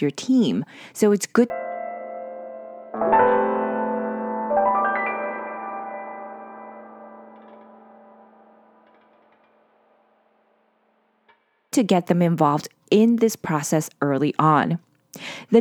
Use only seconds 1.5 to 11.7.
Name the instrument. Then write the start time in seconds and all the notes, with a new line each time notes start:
grand piano
Already playing: A2 E3 G3 C4 C5 E5 F5
2.94 A2
3.01 E3
3.07 G3
3.12 C4 A5
3.19 B4
4.50 D5
4.57 G5
4.65 B5
4.75 D6
4.84 G6
4.95 B6
5.06 D7